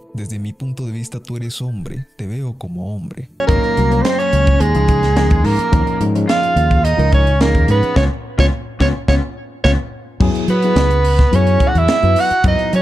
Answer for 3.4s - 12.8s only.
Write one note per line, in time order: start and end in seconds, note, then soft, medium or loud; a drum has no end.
3.47 3.61 G#1 medium
3.47 3.74 F#3 medium
3.47 4.00 A#3 medium
3.47 3.74 A#3 medium
3.47 3.74 C#4 medium
3.47 3.74 D#4 loud
3.47 4.04 A#4 medium
3.47 kick loud
3.47 closed hi-hat medium
3.63 muted fretless electric bass stroke soft
3.63 closed hi-hat soft
3.76 4.01 C2 medium
3.76 3.89 F#3 medium
3.76 3.90 A#3 medium
3.76 3.90 C#4 medium
3.76 3.90 F#4 medium
3.76 closed hi-hat soft
3.90 4.54 F#3 medium
3.90 4.55 A#3 medium
3.90 4.55 C#4 medium
3.90 4.55 A#4 medium
3.90 closed hi-hat soft
4.02 4.19 C4 medium
4.02 4.20 C5 medium
4.02 snare medium
4.02 closed hi-hat medium
4.18 4.61 C#4 medium
4.18 4.62 C#5 medium
4.18 closed hi-hat soft
4.33 4.57 C#2 medium
4.33 closed hi-hat medium
4.47 kick medium
4.47 closed hi-hat soft
4.60 4.73 D#2 loud
4.60 5.45 G#3 medium
4.60 5.46 G#4 medium
4.60 closed hi-hat medium
4.74 5.30 C#2 medium
4.74 5.00 F3 medium
4.74 5.01 C#4 medium
4.74 5.01 D#4 medium
4.74 5.01 G#4 medium
4.74 closed hi-hat soft
4.88 kick medium
4.88 closed hi-hat medium
5.03 5.10 D#4 soft
5.03 5.11 A#4 soft
5.03 snare soft
5.03 closed hi-hat soft
5.16 5.68 F3 medium
5.16 5.68 C#4 medium
5.16 5.68 D#4 medium
5.16 5.69 A#4 medium
5.16 snare medium
5.16 closed hi-hat medium
5.30 5.42 D#2 medium
5.30 kick medium
5.30 closed hi-hat soft
5.44 5.56 G#2 medium
5.44 6.02 A#3 medium
5.44 6.02 A#4 medium
5.44 open hi-hat medium
5.58 muted fretless electric bass stroke soft
5.58 closed hi-hat soft
5.72 5.85 D#2 loud
5.72 5.98 F3 medium
5.72 5.98 C#4 medium
5.72 5.99 D#4 medium
5.72 5.99 A#4 medium
5.72 kick loud
5.72 closed hi-hat medium
5.87 muted fretless electric bass stroke soft
5.87 closed hi-hat soft
6.00 6.24 G#2 medium
6.00 6.14 F3 medium
6.00 6.14 C#4 medium
6.00 6.14 D#4 medium
6.00 6.14 A#4 medium
6.00 closed hi-hat medium
6.15 6.79 F3 medium
6.15 6.79 C#4 medium
6.15 6.79 D#4 medium
6.15 6.80 G#4 medium
6.15 closed hi-hat soft
6.28 6.80 F4 medium
6.28 6.86 F5 loud
6.28 snare medium
6.28 closed hi-hat medium
6.43 closed hi-hat soft
6.56 6.92 D#2 medium
6.56 closed hi-hat soft
6.71 kick medium
6.71 closed hi-hat soft
6.84 6.91 D#4 soft
6.84 7.13 D#4 medium
6.84 6.92 G#4 soft
6.84 7.13 D#5 medium
6.84 closed hi-hat medium
6.97 7.55 C#2 medium
6.97 7.23 F3 medium
6.97 7.24 C#4 medium
6.97 7.24 D#4 medium
6.97 7.25 A#4 medium
6.97 closed hi-hat soft
7.12 7.39 C#4 medium
7.12 7.40 C#5 medium
7.12 kick medium
7.12 closed hi-hat soft
7.25 7.33 D#4 soft
7.25 closed hi-hat soft
7.41 7.92 F3 medium
7.41 7.67 A#3 medium
7.41 7.92 C#4 medium
7.41 7.92 D#4 medium
7.41 7.93 G#4 medium
7.41 7.67 A#4 medium
7.41 snare medium
7.41 closed hi-hat medium
7.55 7.67 D#2 medium
7.55 kick medium
7.55 closed hi-hat soft
7.68 7.80 G#2 medium
7.68 7.95 B3 medium
7.68 7.96 B4 medium
7.68 closed hi-hat medium
7.83 muted fretless electric bass stroke soft
7.83 closed hi-hat soft
7.96 8.07 C#2 medium
7.96 8.05 B3 medium
7.96 8.06 B3 medium
7.96 8.05 C#4 medium
7.96 8.06 C#4 medium
7.96 8.05 F4 medium
7.96 8.06 F4 medium
7.96 8.04 C#5 medium
7.96 kick medium
7.96 snare medium
8.38 8.49 C#2 medium
8.38 8.48 B3 medium
8.38 8.47 B3 medium
8.38 8.47 C#4 medium
8.38 8.48 C#4 medium
8.38 8.47 F4 medium
8.38 8.46 C#5 medium
8.38 kick medium
8.38 snare medium
8.80 8.91 C#2 medium
8.80 8.90 B3 medium
8.80 8.90 C#4 medium
8.80 8.90 F4 medium
8.80 8.88 C#5 medium
8.80 kick medium
8.80 snare medium
9.08 9.19 C#2 medium
9.08 9.18 B3 medium
9.08 9.18 C#4 medium
9.08 9.18 F4 medium
9.08 9.15 C#5 medium
9.08 kick medium
9.08 snare medium
9.64 9.75 C#2 medium
9.64 9.74 B3 medium
9.64 9.74 C#4 medium
9.64 9.74 F4 medium
9.64 9.71 C#5 medium
9.64 kick medium
9.64 snare medium
10.20 10.33 F#2 medium
10.20 10.46 F#3 loud
10.20 10.46 B3 medium
10.20 10.47 E4 medium
10.20 10.47 G#4 loud
10.20 kick loud
10.20 crash medium
10.34 muted fretless electric bass stroke soft
10.34 closed hi-hat soft
10.48 10.72 F#3 medium
10.48 11.29 B3 medium
10.48 10.57 G#4 soft
10.48 11.37 B4 medium
10.48 closed hi-hat medium
10.62 10.89 F#3 medium
10.62 10.89 B3 medium
10.62 10.89 E4 medium
10.62 10.90 G#4 medium
10.62 closed hi-hat soft
10.76 11.23 C#2 medium
10.76 snare loud
10.76 closed hi-hat medium
10.91 10.99 G#4 soft
10.91 closed hi-hat soft
11.04 open hi-hat medium
11.19 kick medium
11.19 snare soft
11.19 closed hi-hat soft
11.31 11.56 F#2 medium
11.31 11.96 F#3 medium
11.31 11.96 B3 medium
11.31 11.96 E4 medium
11.31 11.97 G#4 medium
11.31 11.70 C#5 medium
11.31 closed hi-hat medium
11.35 11.69 C#4 medium
11.47 closed hi-hat soft
11.60 kick medium
11.60 closed hi-hat medium
11.67 11.78 F#4 medium
11.67 11.80 F#5 medium
11.75 11.86 E2 medium
11.75 12.18 E4 medium
11.75 12.22 E5 medium
11.75 closed hi-hat soft
11.88 snare medium
11.88 closed hi-hat medium
12.02 12.14 F#2 medium
12.02 12.28 F#3 medium
12.02 12.28 B3 medium
12.02 12.28 E4 medium
12.02 12.29 B4 medium
12.02 closed hi-hat soft
12.16 12.45 F#4 medium
12.16 open hi-hat medium
12.20 12.46 F#5 loud
12.30 12.37 E4 soft
12.30 muted fretless electric bass stroke soft
12.30 closed hi-hat soft
12.44 12.56 F#2 medium
12.44 12.70 F#3 medium
12.44 12.70 B3 medium
12.44 12.71 D#4 medium
12.44 12.71 E4 medium
12.44 12.71 F#4 medium
12.44 12.72 D#5 medium
12.44 kick loud
12.44 closed hi-hat medium
12.59 muted fretless electric bass stroke soft
12.59 closed hi-hat soft
12.72 12.82 F#3 medium
12.72 12.82 C#4 medium
12.72 12.79 E4 soft
12.72 12.80 G#4 soft
12.72 12.82 C#5 loud
12.72 closed hi-hat medium